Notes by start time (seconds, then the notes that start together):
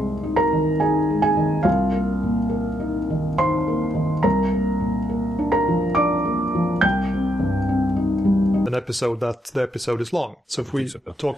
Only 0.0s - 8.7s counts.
Already playing: C2 C3 G#3 C5 C6
0.23 D#4
0.36 A#4 A#5
0.53 D#3
0.80 D#4 G#4 G#5
1.10 G#3
1.22 G#4 G#5
1.37 D#3
1.63 C2 F4 F5
1.92 A#3
2.23 A#2
2.49 A#3
2.80 D#4
3.10 D#3
3.38 D#4 C5 C6
3.68 A#3
3.95 D#3
4.23 C2 A#4 A#5
4.53 A#3
4.80 A#2
5.09 A#3
5.39 D4
5.52 A#4 A#5
5.68 F3
5.95 D4 D5 D6
6.25 A#3
6.55 F3
6.81 C2 G5 G6
7.14 C4
7.40 G2
7.69 C4
7.96 D#4
8.25 G3
8.54 D#4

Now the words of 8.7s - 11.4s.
an episode that the episode is long. So if we so. talk